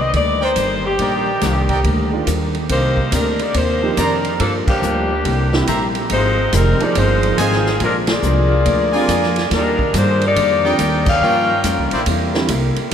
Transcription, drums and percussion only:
0.14 kick, ride
0.56 kick, hi-hat pedal, ride
0.99 kick, ride
1.41 kick, snare, hi-hat pedal, ride
1.69 kick, ride
1.84 kick, ride
2.27 kick, hi-hat pedal, ride
2.55 ride
2.69 kick, ride
2.97 kick
3.12 kick, hi-hat pedal, ride
3.39 ride
3.54 kick, ride
3.97 kick, hi-hat pedal, ride
4.25 ride
4.40 kick, ride
4.68 kick, crash
4.82 hi-hat pedal
5.25 kick, ride
5.53 snare
5.67 kick, hi-hat pedal, ride
5.95 ride
6.10 kick, ride
6.53 kick, hi-hat pedal, ride
6.80 ride
6.95 kick, ride
7.23 ride
7.38 kick, hi-hat pedal, ride
7.53 snare
7.66 snare
7.80 kick, ride
8.07 snare, ride
8.23 hi-hat pedal
8.66 kick, ride
9.09 kick, hi-hat pedal, ride
9.23 snare
9.36 snare, ride
9.51 kick, snare, ride
9.79 kick
9.94 kick, hi-hat pedal, ride
10.21 ride
10.36 kick, ride
10.79 kick, hi-hat pedal, ride
11.06 kick, crash
11.64 kick, hi-hat pedal, ride
11.91 ride
12.06 kick, ride
12.34 snare
12.48 kick, hi-hat pedal, ride
12.76 ride

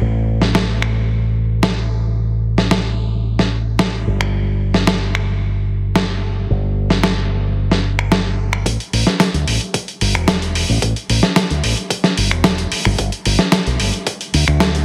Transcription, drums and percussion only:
0.42 snare
0.55 snare
0.82 finger snap
1.63 snare
2.58 snare
2.71 snare
3.39 snare
3.79 snare
4.21 finger snap
4.74 snare
4.87 snare
5.15 finger snap
5.96 snare
6.90 snare
7.03 snare
7.71 snare
7.99 finger snap
8.12 snare
8.53 finger snap
8.66 kick, closed hi-hat
8.80 closed hi-hat
8.93 open hi-hat
9.07 snare, closed hi-hat
9.20 kick, snare, closed hi-hat
9.34 closed hi-hat
9.48 open hi-hat
9.61 closed hi-hat
9.74 kick, closed hi-hat
9.88 closed hi-hat
10.01 open hi-hat
10.15 finger snap
10.28 kick, snare, closed hi-hat
10.42 closed hi-hat
10.55 open hi-hat
10.82 kick, closed hi-hat
10.96 closed hi-hat
11.10 open hi-hat
11.23 snare
11.36 kick, snare, closed hi-hat
11.50 closed hi-hat
11.64 open hi-hat
11.77 closed hi-hat
11.90 kick, closed hi-hat
12.04 snare, closed hi-hat
12.18 open hi-hat
12.31 finger snap, closed hi-hat
12.44 kick, snare, closed hi-hat
12.58 closed hi-hat
12.72 open hi-hat
12.85 finger snap
12.98 kick, closed hi-hat
13.12 closed hi-hat
13.25 open hi-hat
13.39 snare
13.52 kick, snare, closed hi-hat
13.67 closed hi-hat
13.80 open hi-hat
13.94 closed hi-hat
14.07 kick, closed hi-hat
14.21 closed hi-hat
14.34 open hi-hat
14.48 finger snap
14.60 kick, snare, closed hi-hat
14.75 closed hi-hat

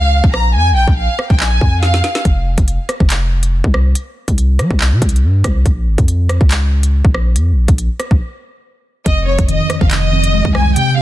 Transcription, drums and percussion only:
0.24 kick
0.34 cross-stick
0.88 kick
1.19 cross-stick
1.30 kick
1.40 clap
1.61 kick
1.83 snare
1.94 snare
2.04 snare
2.15 snare
2.25 kick, closed hi-hat
2.58 kick, closed hi-hat
2.68 closed hi-hat
2.89 cross-stick, closed hi-hat
3.00 kick
3.10 clap, closed hi-hat
3.43 closed hi-hat
3.64 kick
3.74 cross-stick
3.95 closed hi-hat
4.28 kick, closed hi-hat
4.38 closed hi-hat
4.59 cross-stick, closed hi-hat
4.71 kick
4.80 clap
5.02 kick, closed hi-hat
5.09 closed hi-hat
5.16 closed hi-hat
5.44 kick, cross-stick, closed hi-hat
5.66 kick, closed hi-hat
5.98 kick, closed hi-hat
6.08 closed hi-hat
6.29 cross-stick, closed hi-hat
6.41 kick
6.51 clap, closed hi-hat
6.83 closed hi-hat
7.05 kick
7.14 cross-stick
7.36 closed hi-hat
7.68 kick, closed hi-hat
7.78 closed hi-hat
8.00 cross-stick, closed hi-hat
8.11 kick
9.06 kick, closed hi-hat
9.38 kick, closed hi-hat
9.49 closed hi-hat
9.70 cross-stick, closed hi-hat
9.81 kick
9.91 clap, closed hi-hat
10.24 closed hi-hat
10.45 kick
10.55 cross-stick
10.76 closed hi-hat

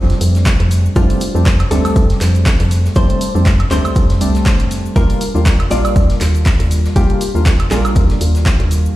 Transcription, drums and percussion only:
0.10 snare, closed hi-hat
0.21 open hi-hat, shaker
0.35 snare, closed hi-hat, shaker
0.45 kick, snare, clap, closed hi-hat, shaker
0.47 shaker
0.60 closed hi-hat
0.71 open hi-hat, shaker
0.86 shaker
0.96 kick, closed hi-hat, shaker
1.10 closed hi-hat
1.20 open hi-hat, shaker
1.36 shaker
1.46 kick, snare, clap, closed hi-hat, shaker
1.60 closed hi-hat, high woodblock
1.71 open hi-hat, shaker
1.85 closed hi-hat, high woodblock, shaker
1.96 kick, closed hi-hat, shaker
2.10 snare, closed hi-hat
2.21 snare, clap, open hi-hat, shaker
2.35 closed hi-hat, shaker
2.46 kick, snare, clap, closed hi-hat, shaker
2.60 closed hi-hat
2.71 open hi-hat, shaker
2.85 snare, shaker
2.95 kick, closed hi-hat, shaker
3.10 closed hi-hat
3.21 open hi-hat, shaker
3.36 shaker
3.46 kick, snare, clap, closed hi-hat, shaker
3.60 closed hi-hat, high woodblock
3.71 clap, open hi-hat, shaker
3.85 closed hi-hat, high woodblock, shaker
3.96 kick, closed hi-hat, shaker
4.10 snare, closed hi-hat
4.21 open hi-hat, shaker
4.35 snare, closed hi-hat, shaker
4.46 kick, snare, clap, closed hi-hat, shaker
4.60 closed hi-hat
4.71 open hi-hat, shaker
4.86 shaker
4.96 kick, closed hi-hat, shaker
5.10 closed hi-hat
5.21 open hi-hat, shaker
5.36 shaker
5.46 kick, snare, clap, closed hi-hat, shaker
5.60 closed hi-hat, high woodblock
5.71 open hi-hat, shaker
5.85 closed hi-hat, high woodblock, shaker
5.96 kick, closed hi-hat, shaker
6.10 snare, closed hi-hat
6.21 snare, clap, open hi-hat, shaker
6.35 closed hi-hat, shaker
6.46 kick, snare, clap, closed hi-hat, shaker
6.60 closed hi-hat
6.71 open hi-hat, shaker
6.84 snare, shaker
6.96 kick, closed hi-hat, shaker
7.10 closed hi-hat
7.21 open hi-hat, shaker
7.36 shaker
7.45 kick, snare, clap, closed hi-hat, shaker
7.60 closed hi-hat, high woodblock
7.71 clap, open hi-hat, shaker
7.85 closed hi-hat, high woodblock, shaker
7.96 kick, closed hi-hat, shaker
8.10 snare, closed hi-hat
8.21 open hi-hat, shaker
8.35 snare, closed hi-hat, shaker
8.46 kick, snare, clap, closed hi-hat, shaker
8.60 closed hi-hat
8.71 open hi-hat, shaker
8.86 shaker

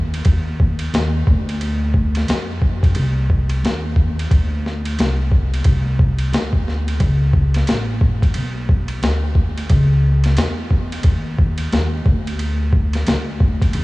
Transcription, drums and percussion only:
0.14 ride
0.25 kick, ride
0.60 kick
0.79 ride
0.94 snare, hi-hat pedal, ride
1.27 kick
1.49 ride
1.61 ride
1.94 kick
2.15 snare, ride
2.28 snare, hi-hat pedal, ride
2.62 kick
2.83 kick, ride
2.95 ride
3.30 kick
3.49 ride
3.65 snare, hi-hat pedal, ride
3.96 kick
4.19 ride
4.31 kick, ride
4.66 snare
4.85 ride
4.99 snare, hi-hat pedal, ride
5.32 kick
5.54 ride
5.64 kick, ride
5.99 kick
6.18 ride
6.33 snare, hi-hat pedal, ride
6.53 kick
6.68 snare
6.88 ride
7.00 kick, ride
7.33 kick
7.54 snare, ride
7.67 snare, hi-hat pedal, ride
8.01 kick
8.22 kick, ride
8.34 ride
8.69 kick
8.88 ride
9.03 snare, hi-hat pedal, ride
9.35 kick
9.58 ride
9.70 kick, ride
10.24 snare, ride
10.37 snare, hi-hat pedal, ride
10.71 kick
10.92 ride
11.03 kick, ride
11.39 kick
11.58 ride
11.72 snare, hi-hat pedal, ride
12.06 kick
12.27 ride
12.39 ride
12.73 kick
12.93 snare, ride
13.07 snare, hi-hat pedal, ride
13.40 kick
13.62 kick, ride
13.73 ride

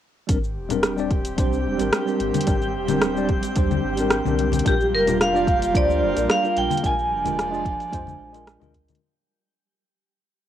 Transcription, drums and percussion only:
0.29 kick, closed hi-hat, cabasa
0.44 cabasa
0.70 closed hi-hat, low conga, cabasa
0.83 cross-stick, closed hi-hat, cabasa
0.98 cabasa
1.11 kick, closed hi-hat
1.25 closed hi-hat, cabasa
1.38 kick, closed hi-hat, cabasa
1.53 cabasa
1.79 closed hi-hat, cabasa
1.93 cross-stick, closed hi-hat, cabasa
2.08 cabasa
2.20 closed hi-hat
2.34 closed hi-hat, high conga, cabasa
2.41 closed hi-hat
2.47 kick, closed hi-hat, cabasa
2.62 cabasa
2.88 closed hi-hat, high conga, low conga, cabasa
3.02 cross-stick, closed hi-hat, cabasa
3.17 cabasa
3.29 kick, closed hi-hat
3.43 closed hi-hat, cabasa
3.56 kick, closed hi-hat, cabasa
3.71 high conga, cabasa
3.97 closed hi-hat, cabasa
4.10 cross-stick, closed hi-hat, cabasa
4.25 high conga, low conga, cabasa
4.39 closed hi-hat
4.52 closed hi-hat, high conga, low conga, cabasa
4.59 closed hi-hat
4.66 kick, closed hi-hat, cabasa
4.81 cabasa
5.07 closed hi-hat, low conga, cabasa
5.21 cross-stick, closed hi-hat, cabasa
5.36 cabasa
5.47 kick, closed hi-hat
5.62 closed hi-hat, cabasa
5.75 kick, closed hi-hat, cabasa
5.90 cabasa
6.17 closed hi-hat, cabasa
6.30 cross-stick, closed hi-hat, cabasa
6.45 cabasa
6.57 closed hi-hat
6.70 closed hi-hat, high conga, cabasa
6.77 closed hi-hat
6.84 kick, closed hi-hat, cabasa
6.99 cabasa
7.25 closed hi-hat, high conga, low conga, cabasa
7.39 cross-stick, closed hi-hat, cabasa
7.54 cabasa
7.65 kick, closed hi-hat
7.80 closed hi-hat, cabasa
7.93 kick, closed hi-hat, cabasa
8.07 high conga, cabasa
8.34 closed hi-hat, cabasa
8.47 cross-stick, closed hi-hat, cabasa
8.61 high conga, low conga, cabasa
8.74 kick, closed hi-hat
8.88 closed hi-hat, high conga, low conga, cabasa
8.95 closed hi-hat

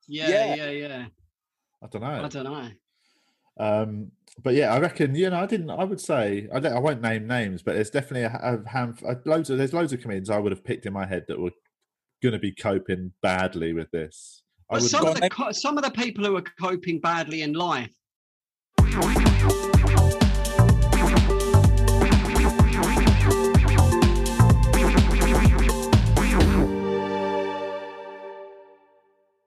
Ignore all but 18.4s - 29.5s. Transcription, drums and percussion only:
18.78 kick, cross-stick, closed hi-hat, shaker
18.92 closed hi-hat
19.02 open hi-hat, shaker
19.16 closed hi-hat, shaker
19.26 kick, snare, closed hi-hat, shaker
19.39 closed hi-hat
19.50 open hi-hat, shaker
19.63 closed hi-hat, shaker
19.73 kick, closed hi-hat, shaker
19.87 closed hi-hat
19.97 open hi-hat, shaker
20.11 closed hi-hat, shaker
20.21 kick, snare, closed hi-hat, shaker
20.35 closed hi-hat
20.45 open hi-hat, shaker
20.59 shaker
20.69 kick, cross-stick, closed hi-hat, shaker
20.82 closed hi-hat
20.93 open hi-hat, shaker
21.06 closed hi-hat, shaker
21.16 kick, snare, closed hi-hat, shaker
21.30 closed hi-hat
21.40 open hi-hat, shaker
21.54 open hi-hat, shaker
21.64 kick, closed hi-hat, shaker
21.77 closed hi-hat
21.88 cross-stick, open hi-hat, shaker
22.01 closed hi-hat, shaker
22.12 kick, snare, closed hi-hat, shaker
22.25 closed hi-hat
22.35 open hi-hat, shaker
22.49 shaker
22.59 kick, cross-stick, closed hi-hat, shaker
22.73 closed hi-hat
22.83 open hi-hat, shaker
22.97 closed hi-hat, shaker
23.07 kick, snare, closed hi-hat, shaker
23.20 closed hi-hat
23.31 open hi-hat, shaker
23.44 closed hi-hat, shaker
23.54 kick, closed hi-hat, shaker
23.68 closed hi-hat
23.78 open hi-hat, shaker
23.92 closed hi-hat, shaker
24.02 kick, snare, closed hi-hat, shaker
24.16 closed hi-hat
24.26 open hi-hat, shaker
24.40 shaker
24.50 kick, cross-stick, closed hi-hat, shaker
24.63 closed hi-hat
24.73 open hi-hat, shaker
24.87 closed hi-hat, shaker
24.97 kick, snare, closed hi-hat, shaker
25.11 closed hi-hat
25.21 open hi-hat, shaker
25.35 open hi-hat, shaker
25.45 kick, closed hi-hat, shaker
25.59 closed hi-hat
25.69 cross-stick, open hi-hat, shaker
25.82 closed hi-hat, shaker
25.93 kick, snare, closed hi-hat, shaker
26.06 closed hi-hat
26.17 open hi-hat, shaker
26.30 shaker
26.40 snare, floor tom, open hi-hat

